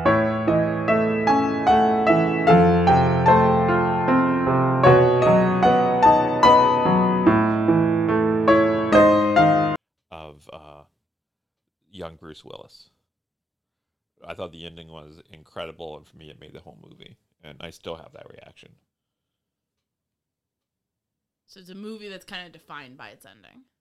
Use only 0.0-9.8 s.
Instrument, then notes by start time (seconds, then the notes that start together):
grand piano
0.05 A2 E4 C#5
0.47 E3 D#5
0.88 A3 E5
1.27 C#4 G#5
1.67 A3 F#5
2.07 E3 E5
2.47 F2 A4 F5
2.87 C3 G5
3.26 A3 C5 A5
3.68 F4
4.08 C4
4.47 C3
4.83 B2 F#4 C#5
5.22 D#5
5.26 F#3
5.63 B3 F#5
6.03 D#4 A5
6.43 B3 D#5 B5
6.85 F#3
7.26 A2
7.68 E3
8.09 A3
8.48 E4 C#5
8.92 G#2 C5 D#5
9.36 D#3 F5